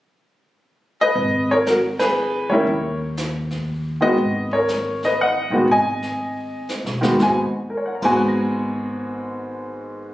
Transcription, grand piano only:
1.01 1.48 B4 medium
1.01 1.52 D#5 medium
1.51 1.58 A#4 medium
1.51 1.56 C#5 medium
1.67 1.77 F#4 medium
1.67 1.74 A#4 medium
1.99 2.48 G#4 medium
1.99 2.51 B4 medium
2.50 2.66 D#3 medium
2.50 2.66 G3 medium
2.50 2.66 C#4 medium
2.50 2.66 E4 medium
2.50 2.98 A#4 medium
2.50 2.97 C#5 medium
4.01 4.16 D#3 medium
4.01 4.17 G#3 medium
4.01 4.16 B3 medium
4.01 4.17 F#4 medium
4.01 4.53 D#5 medium
4.05 4.50 B4 medium
4.53 5.00 A#4 medium
4.53 4.99 C#5 medium
5.05 5.20 B4 medium
5.05 5.21 D#5 medium
5.21 5.68 D#5 medium
5.21 5.72 F#5 medium
5.51 5.67 D#3 medium
5.51 5.67 G#3 medium
5.51 5.68 B3 soft
5.51 5.68 F#4 medium
5.71 6.67 D#5 medium
5.71 6.67 G#5 medium
7.01 7.17 D#3 medium
7.01 7.17 G#3 medium
7.01 7.18 B3 medium
7.01 7.18 F#4 medium
7.19 7.39 G#2 medium
7.19 7.40 G#3 medium
7.19 7.40 B3 medium
7.19 7.41 F#4 medium
7.19 7.40 G#5 medium
7.70 10.14 A#4 soft
7.77 10.14 C#5 soft
7.86 10.14 F#5 soft
7.95 10.14 A#5 soft
8.03 10.14 G#2 medium
8.03 10.14 G#3 medium
8.03 10.14 B3 medium
8.03 10.14 F#4 medium
8.03 10.14 G#5 medium
8.03 10.14 C#6 soft
8.16 10.14 F#6 soft
8.28 10.14 A#6 soft

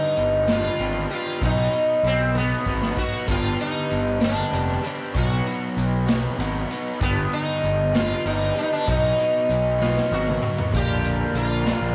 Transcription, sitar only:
0.00 0.46 D#4 medium
0.52 1.08 F4 medium
1.13 1.41 F4 medium
1.45 2.02 D#4 medium
2.07 2.37 C4 medium
2.38 3.00 B3 medium
2.98 3.27 F#4 medium
3.31 3.60 F4 medium
3.61 4.23 D#4 medium
4.24 4.91 D4 medium
4.91 5.18 C4 medium
5.18 6.68 F#4 medium
7.03 7.34 B3 medium
7.33 7.95 D#4 medium
7.96 8.24 F4 medium
8.27 8.58 D#4 medium
8.58 8.62 D4 medium
8.63 8.70 D#4 medium
8.73 8.89 D4 medium
8.90 10.40 D#4 medium
9.82 10.13 F4 medium
10.13 10.77 F#4 medium
10.76 11.37 G4 medium
11.37 11.94 F4 medium

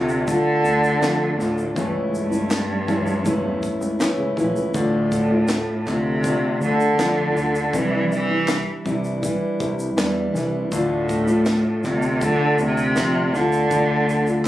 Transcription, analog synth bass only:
0.00 0.35 D2 loud
0.64 0.95 D2 loud
1.01 1.32 F2 medium
1.38 1.69 D2 loud
1.76 2.65 C#2 loud
2.88 3.19 C#2 loud
3.26 3.41 C#2 loud
3.44 3.59 E2 medium
3.81 3.96 C#2 loud
4.18 4.34 C#2 medium
4.37 4.52 A#1 loud
4.55 4.71 C#2 medium
4.74 5.64 D2 loud
5.86 6.32 D2 loud
6.61 6.92 D2 loud
6.98 7.29 F2 loud
7.35 7.66 D2 medium
7.73 8.63 C2 medium
8.85 9.31 C2 loud
9.60 9.91 C2 loud
9.97 10.28 E2 loud
10.34 10.65 C2 medium
10.72 11.61 D2 loud
11.84 12.30 D2 loud
12.58 12.98 D2 loud
12.96 13.27 F2 loud
13.33 13.64 D2 medium
13.71 14.47 D2 loud

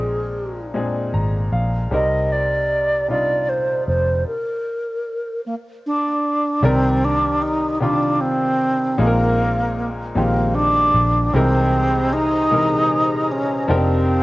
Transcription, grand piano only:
0.00 0.66 A#2 medium
0.00 0.66 G#3 medium
0.00 0.67 C4 medium
0.00 0.67 D4 medium
0.00 0.67 A#4 medium
0.74 1.84 A#2 medium
0.74 1.84 G#3 medium
0.74 1.85 C4 medium
0.74 1.85 D4 medium
0.74 1.85 G#4 medium
1.14 1.50 A#5 medium
1.53 1.89 F5 medium
1.91 3.02 C3 medium
1.91 3.02 G3 medium
1.91 3.02 C4 medium
1.91 3.02 D#4 medium
1.91 3.03 A#4 medium
3.08 4.19 C3 medium
3.08 4.19 G3 medium
3.08 4.20 D4 medium
3.08 4.20 D#4 medium
3.08 4.20 F4 medium
6.63 7.73 C3 medium
6.63 7.73 D#3 medium
6.63 7.73 G3 medium
6.63 7.74 A#4 loud
6.63 7.73 D5 medium
7.80 8.90 C3 medium
7.80 8.91 D#3 medium
7.80 8.90 G3 medium
7.80 8.91 D4 medium
7.80 8.91 F4 medium
8.98 10.08 A#2 medium
8.98 10.08 G#3 medium
8.98 10.09 C4 medium
8.98 10.09 D#4 medium
8.98 9.06 G#4 medium
9.07 10.12 A#4 medium
10.15 11.25 A#2 medium
10.15 11.26 D#3 medium
10.15 11.26 G#3 medium
10.15 11.26 C4 medium
10.15 11.27 G4 medium
11.34 12.43 C3 medium
11.34 12.44 E3 medium
11.34 12.44 G#3 medium
11.34 12.44 D#4 medium
11.34 12.45 A#4 medium
12.51 13.61 C3 medium
12.51 13.62 E3 medium
12.51 13.61 G#3 medium
12.51 13.61 D#4 medium
12.51 13.62 A#4 medium
13.68 14.23 F3 medium
13.68 14.23 C4 medium
13.68 14.23 D4 medium
13.68 14.23 D#4 medium
13.68 14.23 G4 medium
13.68 14.23 A#4 medium

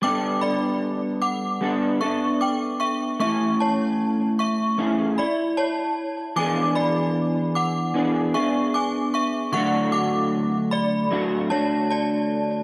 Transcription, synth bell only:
0.03 0.41 G5 medium
0.03 0.41 D6 medium
0.41 0.80 D5 medium
0.41 0.80 B5 medium
1.22 1.60 F#5 medium
1.22 1.59 D6 medium
2.01 2.39 E5 soft
2.01 2.39 C#6 medium
2.41 2.60 G5 soft
2.41 2.60 D6 medium
2.80 2.99 E5 medium
2.80 2.99 C#6 medium
3.20 3.58 E5 medium
3.20 3.58 C#6 medium
3.60 3.98 C#5 soft
3.60 3.98 A5 medium
4.39 4.77 E5 soft
4.39 4.77 C#6 medium
5.18 5.56 D5 soft
5.18 5.56 B5 medium
5.57 6.13 C#5 medium
5.57 6.13 A5 medium
6.36 6.74 G#5 medium
6.36 6.74 D6 medium
6.75 7.14 D5 medium
6.75 7.14 B5 medium
7.55 7.94 F#5 medium
7.55 7.93 D6 medium
8.34 8.72 E5 soft
8.34 8.72 C#6 medium
8.74 8.94 G#5 medium
8.74 8.93 D6 medium
9.14 9.33 E5 medium
9.14 9.33 C#6 medium
9.53 9.91 F#5 medium
9.53 9.91 C#6 medium
9.92 10.31 F#5 medium
9.92 10.30 D6 medium
10.71 11.10 D5 medium
10.71 11.09 B5 medium
11.50 11.89 C#5 soft
11.50 11.88 A5 medium
11.90 12.47 D5 medium
11.90 12.46 A5 medium

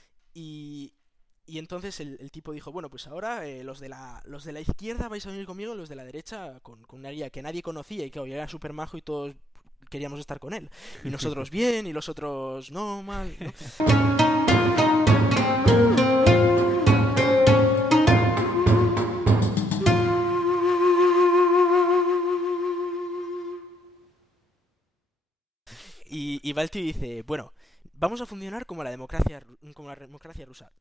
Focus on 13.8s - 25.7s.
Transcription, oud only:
13.89 14.19 C#4 medium
14.19 14.48 D#4 medium
14.48 14.78 F4 medium
14.78 15.06 D#4 medium
15.07 15.30 C#4 medium
15.31 15.36 C#4 medium
15.37 15.68 C4 medium
15.68 15.98 A#3 medium
15.97 16.26 C4 medium
16.27 16.86 F4 medium
16.87 17.17 C#4 medium
17.17 17.46 C4 medium
17.47 17.91 C#4 medium
17.91 18.07 D#4 medium
18.07 19.23 F4 medium
19.86 23.50 F4 medium

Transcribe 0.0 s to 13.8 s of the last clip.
Y, y entonces el, tipo dijo, bueno, pues ahora eh, los, de la, los de la izquierda vais a venir conmigo, los de la derecha con, con una guía que nadie conocía y que hoy era súper majo y todos queríamos estar con él. Y nosotros bien, y los otros no, mal.